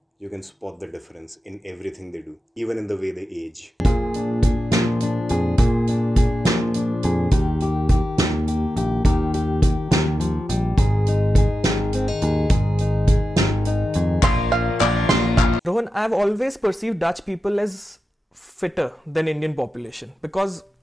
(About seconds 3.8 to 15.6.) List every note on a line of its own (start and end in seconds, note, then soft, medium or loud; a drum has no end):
3.80 4.72 F3 medium
3.85 5.57 A#2 medium
3.85 4.54 A#2 medium
3.85 4.44 G#4 medium
3.85 kick medium
3.85 closed hi-hat medium
4.14 5.01 D4 medium
4.14 closed hi-hat medium
4.43 5.29 G#4 medium
4.43 kick medium
4.43 closed hi-hat medium
4.72 5.18 A#2 medium
4.72 5.56 F3 medium
4.72 snare medium
4.72 closed hi-hat medium
5.01 5.56 D4 medium
5.01 closed hi-hat medium
5.29 5.53 F2 medium
5.29 5.56 G#4 medium
5.29 closed hi-hat medium
5.58 6.27 A#2 medium
5.58 7.32 A#2 medium
5.58 6.16 G#4 medium
5.58 kick medium
5.58 closed hi-hat medium
5.87 6.74 D4 medium
5.87 closed hi-hat soft
6.16 7.03 G#4 medium
6.16 kick medium
6.16 closed hi-hat medium
6.45 6.92 A#2 medium
6.45 7.29 F3 medium
6.45 snare medium
6.45 closed hi-hat medium
6.74 7.29 D4 medium
6.74 closed hi-hat medium
7.03 7.27 F2 medium
7.03 7.29 G#4 medium
7.03 closed hi-hat soft
7.31 8.01 D#2 medium
7.31 9.04 D#3 medium
7.31 7.62 G4 medium
7.31 kick loud
7.31 closed hi-hat medium
7.60 7.90 G4 medium
7.60 closed hi-hat soft
7.89 8.47 G4 medium
7.89 kick medium
7.89 closed hi-hat medium
8.18 8.65 D#2 medium
8.18 9.02 A#3 medium
8.18 snare medium
8.18 closed hi-hat medium
8.48 8.76 G4 medium
8.48 closed hi-hat medium
8.76 8.99 A#1 medium
8.76 9.02 G4 medium
8.76 closed hi-hat soft
9.05 9.74 D#2 medium
9.05 9.90 D#3 medium
9.05 9.33 G4 medium
9.05 kick loud
9.05 closed hi-hat medium
9.34 9.62 G4 medium
9.34 closed hi-hat medium
9.62 10.75 G4 medium
9.62 kick medium
9.62 closed hi-hat medium
9.91 10.37 D#2 medium
9.91 10.19 D#3 medium
9.91 snare loud
9.91 closed hi-hat medium
10.20 10.49 F3 medium
10.20 closed hi-hat medium
10.49 10.72 A#1 medium
10.49 10.78 G3 medium
10.49 closed hi-hat medium
10.77 11.47 G#1 medium
10.77 12.47 G#2 medium
10.77 11.37 G#4 medium
10.77 kick medium
10.77 closed hi-hat medium
11.07 11.94 D#4 medium
11.07 closed hi-hat medium
11.35 12.22 G#4 medium
11.35 kick medium
11.35 closed hi-hat medium
11.64 12.10 G#1 medium
11.64 13.36 D#3 medium
11.64 snare medium
11.64 closed hi-hat medium
11.93 12.08 C4 medium
11.93 closed hi-hat medium
12.08 12.51 D#4 soft
12.22 12.45 D#2 medium
12.22 12.48 G#4 medium
12.22 closed hi-hat soft
12.50 13.19 G#1 medium
12.50 14.20 G#2 medium
12.50 13.08 G#4 medium
12.50 kick loud
12.50 closed hi-hat medium
12.79 13.66 D#4 medium
12.79 closed hi-hat medium
13.08 13.94 G#4 medium
13.08 kick medium
13.08 closed hi-hat medium
13.36 13.83 G#1 medium
13.36 14.24 D#3 medium
13.36 snare loud
13.36 closed hi-hat medium
13.65 14.20 D#4 medium
13.65 closed hi-hat medium
13.94 14.18 F2 medium
13.94 14.20 G#4 medium
13.94 closed hi-hat medium
14.22 14.68 A#1 loud
14.22 14.80 A#2 medium
14.22 14.78 F3 medium
14.22 14.79 A#3 medium
14.22 14.80 D4 medium
14.22 14.81 F4 medium
14.22 15.08 C6 medium
14.22 kick loud
14.22 clap loud
14.22 ride medium
14.52 15.36 F5 medium
14.52 clap soft
14.52 ride medium
14.79 15.04 A#1 medium
14.79 15.09 F3 medium
14.79 15.09 A#3 medium
14.79 15.09 D4 medium
14.79 15.08 F4 medium
14.79 15.59 D5 medium
14.79 clap medium
14.79 ride medium
15.09 15.55 A#1 medium
15.09 15.59 A#2 medium
15.09 15.59 F3 medium
15.09 15.59 A#3 medium
15.09 15.59 D4 medium
15.09 15.59 F4 medium
15.09 15.59 C6 medium
15.09 snare loud
15.09 clap soft
15.09 ride medium
15.37 15.59 F5 medium
15.37 kick medium
15.37 clap loud
15.37 ride medium
15.54 clap soft